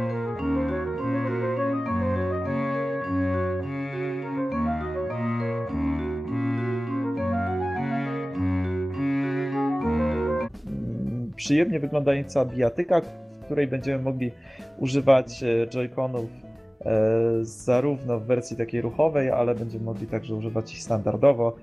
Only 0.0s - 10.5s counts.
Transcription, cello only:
0, 0, Header, 1, 2, 480
1, 0, Start_track
1, 0, Tempo, 588813
1, 1524, Time_signature, 9, 3, 24, 8
1, 8548, End_track
2, 0, Start_track
2, 0, Title_t, "Cello"
2, 0, Program_c, 0, 42
2, 0, Note_on_c, 0, 46, 65
2, 232, Note_off_c, 0, 46, 0
2, 318, Note_on_c, 0, 39, 67
2, 711, Note_off_c, 0, 39, 0
2, 802, Note_on_c, 0, 46, 62
2, 1389, Note_off_c, 0, 46, 0
2, 1528, Note_on_c, 0, 42, 70
2, 1917, Note_off_c, 0, 42, 0
2, 2003, Note_on_c, 0, 49, 67
2, 2394, Note_off_c, 0, 49, 0
2, 2488, Note_on_c, 0, 42, 71
2, 2877, Note_off_c, 0, 42, 0
2, 2964, Note_on_c, 0, 49, 64
2, 3551, Note_off_c, 0, 49, 0
2, 3684, Note_on_c, 0, 39, 65
2, 4075, Note_off_c, 0, 39, 0
2, 4158, Note_on_c, 0, 46, 66
2, 4552, Note_off_c, 0, 46, 0
2, 4641, Note_on_c, 0, 39, 74
2, 5033, Note_off_c, 0, 39, 0
2, 5123, Note_on_c, 0, 46, 66
2, 5709, Note_off_c, 0, 46, 0
2, 5844, Note_on_c, 0, 42, 71
2, 6234, Note_off_c, 0, 42, 0
2, 6322, Note_on_c, 0, 49, 72
2, 6713, Note_off_c, 0, 49, 0
2, 6805, Note_on_c, 0, 42, 74
2, 7195, Note_off_c, 0, 42, 0
2, 7286, Note_on_c, 0, 49, 70
2, 7870, Note_off_c, 0, 49, 0
2, 8004, Note_on_c, 0, 39, 76
2, 8393, Note_off_c, 0, 39, 0
2, 8479, Note_on_c, 0, 46, 72
2, 8548, Note_off_c, 0, 46, 0
2, 8548, End_track
0, 0, End_of_file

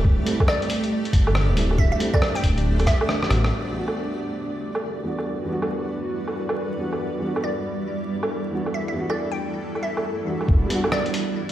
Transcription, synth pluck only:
0, 0, Header, 1, 2, 480
1, 0, Start_track
1, 0, Key_signature, 1, "minor"
1, 0, Tempo, 434783
1, 53, Time_signature, 4, 2, 24, 8
1, 12715, End_track
2, 0, Start_track
2, 0, Title_t, "Synth pluck"
2, 0, Program_c, 0, 84
2, 534, Note_on_c, 0, 74, 94
2, 1013, Note_off_c, 0, 74, 0
2, 1969, Note_on_c, 0, 76, 90
2, 2069, Note_off_c, 0, 76, 0
2, 2119, Note_on_c, 0, 76, 77
2, 2178, Note_off_c, 0, 76, 0
2, 2358, Note_on_c, 0, 74, 94
2, 2571, Note_off_c, 0, 74, 0
2, 2598, Note_on_c, 0, 79, 92
2, 2851, Note_off_c, 0, 79, 0
2, 3165, Note_on_c, 0, 76, 91
2, 3649, Note_off_c, 0, 76, 0
2, 8210, Note_on_c, 0, 74, 84
2, 8691, Note_off_c, 0, 74, 0
2, 9651, Note_on_c, 0, 76, 81
2, 9750, Note_off_c, 0, 76, 0
2, 9807, Note_on_c, 0, 76, 71
2, 9862, Note_off_c, 0, 76, 0
2, 10042, Note_on_c, 0, 74, 85
2, 10254, Note_off_c, 0, 74, 0
2, 10284, Note_on_c, 0, 79, 88
2, 10534, Note_off_c, 0, 79, 0
2, 10849, Note_on_c, 0, 76, 86
2, 11331, Note_off_c, 0, 76, 0
2, 12055, Note_on_c, 0, 74, 89
2, 12534, Note_off_c, 0, 74, 0
2, 12715, End_track
0, 0, End_of_file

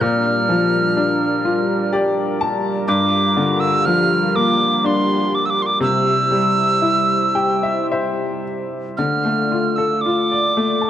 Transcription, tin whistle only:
0, 0, Header, 1, 2, 480
1, 0, Start_track
1, 0, Key_signature, -1, "minor"
1, 0, Tempo, 953895
1, 6, Time_signature, 3, 2, 24, 8
1, 1446, Tempo, 981997
1, 2886, Tempo, 1008403
1, 3366, Tempo, 1079137
1, 4326, Tempo, 1039861
1, 5206, End_track
2, 0, Start_track
2, 0, Title_t, "Tin whistle"
2, 0, Program_c, 0, 75
2, 6, Note_on_c, 0, 89, 88
2, 968, Note_off_c, 0, 89, 0
2, 1447, Note_on_c, 0, 86, 94
2, 1801, Note_on_c, 0, 88, 91
2, 1808, Note_off_c, 0, 86, 0
2, 1925, Note_on_c, 0, 89, 106
2, 1932, Note_off_c, 0, 88, 0
2, 2171, Note_on_c, 0, 86, 90
2, 2178, Note_off_c, 0, 89, 0
2, 2417, Note_on_c, 0, 84, 87
2, 2424, Note_off_c, 0, 86, 0
2, 2655, Note_on_c, 0, 86, 74
2, 2662, Note_off_c, 0, 84, 0
2, 2708, Note_on_c, 0, 88, 52
2, 2716, Note_off_c, 0, 86, 0
2, 2730, Note_on_c, 0, 86, 77
2, 2737, Note_off_c, 0, 88, 0
2, 2790, Note_on_c, 0, 84, 56
2, 2797, Note_off_c, 0, 86, 0
2, 2808, Note_on_c, 0, 86, 79
2, 2816, Note_off_c, 0, 84, 0
2, 2884, Note_off_c, 0, 86, 0
2, 2887, Note_on_c, 0, 88, 87
2, 3828, Note_off_c, 0, 88, 0
2, 4319, Note_on_c, 0, 89, 68
2, 4682, Note_on_c, 0, 88, 61
2, 4689, Note_off_c, 0, 89, 0
2, 4800, Note_on_c, 0, 86, 72
2, 4807, Note_off_c, 0, 88, 0
2, 5206, Note_off_c, 0, 86, 0
2, 5206, End_track
0, 0, End_of_file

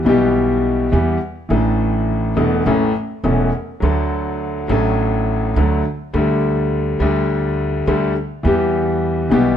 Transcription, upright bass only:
0, 0, Header, 1, 2, 480
1, 0, Start_track
1, 0, Key_signature, 2, "major"
1, 0, Tempo, 578592
1, 1249, Time_signature, 4, 2, 24, 8
1, 7935, End_track
2, 0, Start_track
2, 0, Title_t, "Upright bass"
2, 0, Program_c, 0, 32
2, 49, Note_on_c, 0, 35, 82
2, 732, Note_off_c, 0, 35, 0
2, 770, Note_on_c, 0, 40, 82
2, 971, Note_off_c, 0, 40, 0
2, 1246, Note_on_c, 0, 33, 86
2, 1930, Note_off_c, 0, 33, 0
2, 1965, Note_on_c, 0, 28, 71
2, 2168, Note_off_c, 0, 28, 0
2, 2206, Note_on_c, 0, 33, 84
2, 2410, Note_off_c, 0, 33, 0
2, 2685, Note_on_c, 0, 28, 85
2, 2890, Note_off_c, 0, 28, 0
2, 3171, Note_on_c, 0, 38, 87
2, 3859, Note_off_c, 0, 38, 0
2, 3893, Note_on_c, 0, 33, 87
2, 4582, Note_off_c, 0, 33, 0
2, 4615, Note_on_c, 0, 38, 95
2, 4820, Note_off_c, 0, 38, 0
2, 5091, Note_on_c, 0, 38, 88
2, 5780, Note_off_c, 0, 38, 0
2, 5808, Note_on_c, 0, 38, 83
2, 6496, Note_off_c, 0, 38, 0
2, 6532, Note_on_c, 0, 38, 88
2, 6735, Note_off_c, 0, 38, 0
2, 7008, Note_on_c, 0, 40, 90
2, 7694, Note_off_c, 0, 40, 0
2, 7727, Note_on_c, 0, 35, 91
2, 7935, Note_off_c, 0, 35, 0
2, 7935, End_track
0, 0, End_of_file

